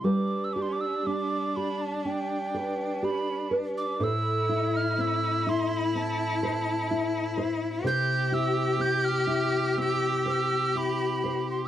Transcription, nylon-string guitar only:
X:1
M:4/4
L:1/8
Q:1/4=62
K:Gmix
V:1 name="Nylon-string guitar"
[G,B] G D G D B G B | [A,,c] E C E C c E c | [C,c] E C E C c E c |]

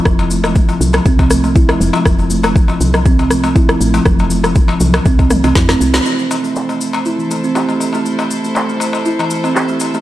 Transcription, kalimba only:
X:1
M:4/4
L:1/16
Q:"Swing 16ths" 1/4=120
K:Am
V:1 name="Kalimba"
F, z2 F, z F, z2 C C, F, A, E F, z F, | F, z2 F, z F, z2 C C, F, A, E F, z F, | z3 F, z F, z2 C C, E, C E C z C | A, z2 A, z A, z2 E E, A, C G A, z A, |
A, z2 A, z A, z2 E E, A, C G A, z A, |]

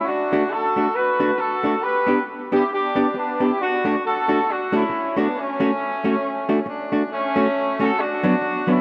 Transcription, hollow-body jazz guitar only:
X:1
M:4/4
L:1/8
Q:"Swing" 1/4=136
K:D
V:1 name="Hollow-body jazz guitar"
z [A,DF] z [A,DF] z [A,DF] z [A,DF] | z [B,DG] z [B,DG] z [B,DG] z [B,DG] | z [A,DF] z [A,DF] z [A,DF] z [A,DF] | z [A,CF] z [A,CF] z [A,DF] z [A,DF] |
z [A,CF] z [A,CF] z [F,B,D] z [F,B,D] |]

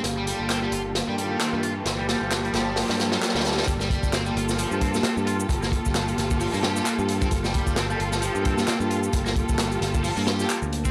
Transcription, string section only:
X:1
M:4/4
L:1/16
Q:"Swing 16ths" 1/4=132
K:Gm
V:1 name="String section"
z2 [B,FGA]6 z2 [B,FGA]6 | z2 [B,FGA]2 z2 [B,FGA]2 [B,FGA]2 [B,FGA]2 [B,FGA]2 [B,FGA]2 | z2 [B,FGA]12- [B,FGA]2- | [B,FGA]2 [B,FGA]12- [B,FGA]2- |
[B,FGA]2 [B,FGA]12- [B,FGA]2- | [B,FGA]2 [B,FGA]8- [B,FGA] [B,FGA] z4 |]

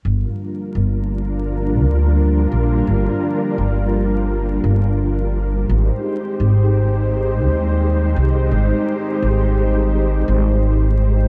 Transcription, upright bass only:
X:1
M:4/4
L:1/8
Q:"Swing 16ths" 1/4=85
K:Gphr
V:1 name="Upright bass" clef=bass
G,,, z G,,,3 D,,2 B,,, | G,,, z G,,,3 G,,,3 | A,,, z A,,,3 E,,2 C,, | A,,, z A,,,3 A,,,3 |]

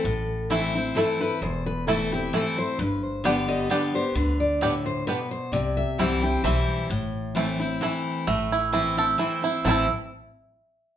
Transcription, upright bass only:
X:1
M:3/4
L:1/8
Q:"Swing" 1/4=131
K:Am
V:1 name="Upright bass" clef=bass
A,,,6 | E,,,6 | G,,,6 | D,,6 |
C,,2 C,,2 B,,,2 | A,,,6 | A,,,6 | A,,, z4 z |]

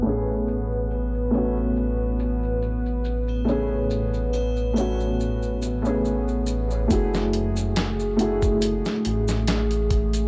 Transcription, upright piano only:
X:1
M:4/4
L:1/16
Q:"Swing 16ths" 1/4=70
K:F#m
V:1 name="Upright piano"
[A,B,CG]6 [A,B,CF]8- [A,B,CF]2 | [A,B,CG]6 [A,B,CF]4- [A,B,CF] [A,B,CG]4- [A,B,CG] | [A,EFG]6 [A,EFG]8- [A,EFG]2 |]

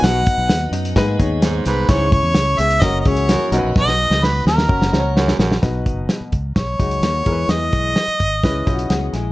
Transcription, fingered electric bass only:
X:1
M:4/4
L:1/16
Q:1/4=129
K:B
V:1 name="Fingered electric bass" clef=bass
B,,,2 z B,,, D,,2 F,,2 G,,2 D,,4 =C,,2 | C,,3 E,, C,,2 C,,2 F,,,2 C,,3 z B,,, A,,, | B,,,3 C,,3 D,,2 F,,,2 C,,4 A,,,2 | B,,,2 F,,,2 z2 C,,2 B,,,2 C,,2 D,,2 E,,2 |
E,,2 B,,,2 z2 G,,,2 C,,2 B,,,2 C,,2 A,,,2 |]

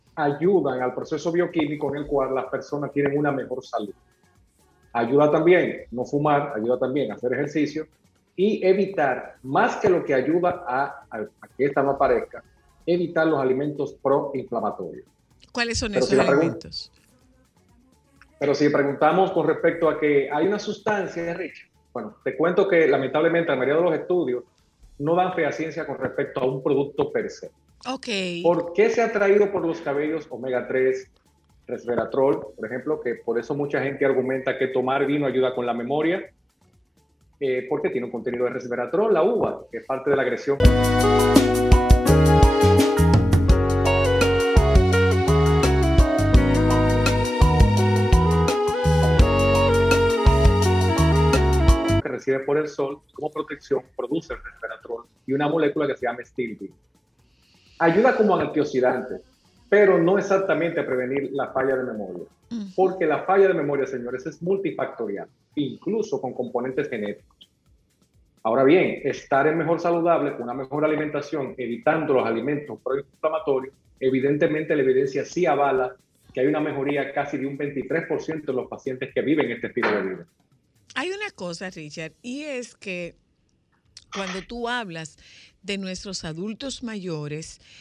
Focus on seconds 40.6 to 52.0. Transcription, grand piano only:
X:1
M:4/4
L:1/8
Q:"Swing 16ths" 1/4=84
K:F#mix
V:1 name="Grand piano"
[B,DFB]4 [CDGA]4 | [CFGA]8 | [B,DFB]8 | [A,CEG]8 |]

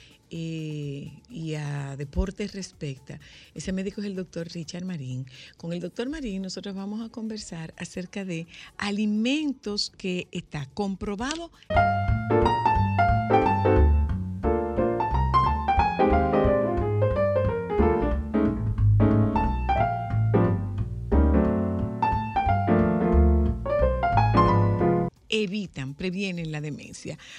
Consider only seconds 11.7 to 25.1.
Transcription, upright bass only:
X:1
M:4/4
L:1/8
Q:"Swing" 1/4=179
K:Bb
V:1 name="Upright bass" clef=bass
G,,2 A,,2 B,,2 G,,2 | A,,2 G,,2 D,,2 ^F,,2 | D,,2 B,,,2 C,,2 D,,2 | F,,2 E,,2 B,,2 _A,,2 |
G,,2 F,,2 (3E,, D,, B,,, D,,2 | (3=B,,, A,,, ^F,,, ^G,,,2 (3A,,, F,,, ^D,,, B,,,2 | B,,,2 A,,,2 G,,,2 B,,,2 | D,,2 ^F,,2 B,,2 A,, z |
G,,2 E,,2 D,,2 B,,,2 | =B,,,2 A,,,2 _A,,,2 F,,,2 |]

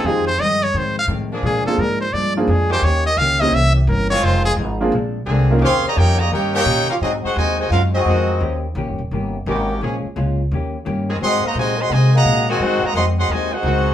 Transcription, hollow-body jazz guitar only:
X:1
M:4/4
L:1/8
Q:"Swing" 1/4=172
K:Bbdor
V:1 name="Hollow-body jazz guitar"
[F,,E,A,C] z [F,,E,A,C] z [F,,E,A,C] z [F,,E,A,C] z | [B,,F,A,=D] z [B,,F,A,D] z [B,,F,A,D] z [B,,F,A,D] z | [E,B,DG] z [E,B,DG] z [C,=E,B,D] z [C,E,B,D] z | [F,CEA] z [F,CEA] z [B,,A,C=D] z [B,,A,CD] z |
[K:Ablyd] [E,B,_DG] z [E,B,DG] z [E,B,DG] z [E,B,DG] z | [A,,_G,CE] z [A,,G,CE] z [A,,G,CE] z [A,,G,CE] z | [E,B,_DG] z [E,B,DG] z [E,B,DG] z [E,B,DG] z | [B,,A,_DF] z [B,,A,DF] z [E,B,DG] z [E,B,DG] z |
[A,,_G,CE] z [A,,G,CE] z [A,,G,CE] z [A,,G,CE] z | [A,,_G,CE] z [A,,G,CE] z [A,,G,CE] z [A,,G,CE] z |]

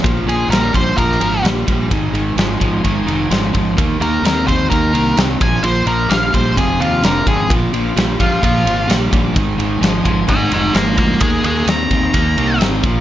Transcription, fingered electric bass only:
X:1
M:4/4
L:1/8
Q:1/4=129
K:Bbmix
V:1 name="Fingered electric bass" clef=bass
B,,, B,,, B,,, B,,, B,,, A,,, B,,, B,,, | A,,, A,,, A,,, A,,, A,,, F,,, A,,, A,,, | E,, E,, E,, E,, E,, C,, C,, B,,, | B,,, B,,, B,,, B,,, F,,, E,, F,,, A,,, |
B,,, B,,, B,,, B,,, B,,, A,,, B,,, B,,, | A,,, A,,, A,,, A,,, A,,, F,,, A,,, D,, | E,, E,, E,, E,, E,, C,, A,,, B,,, |]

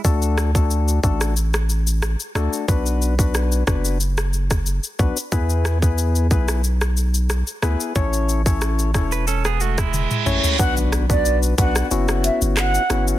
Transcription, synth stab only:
X:1
M:4/4
L:1/16
Q:1/4=91
K:A
V:1 name="Synth stab"
[A,DFA]3 [A,DFA]3 [A,DFA]2 z6 [A,DFA]2 | [B,DFB]3 [B,DFB]3 [B,DFB]2 z6 [B,DFB] z | [B,EGB]3 [B,EGB]3 [B,EGB]2 z6 [B,EGB]2 | [CEAc]3 [CEAc]3 [CEAc]2 z6 [A,CEc]2 |
[K:Bm] [B,DFB]3 [B,DFB]3 [B,DFB]2 [B,CEF]6 [B,CEF]2 |]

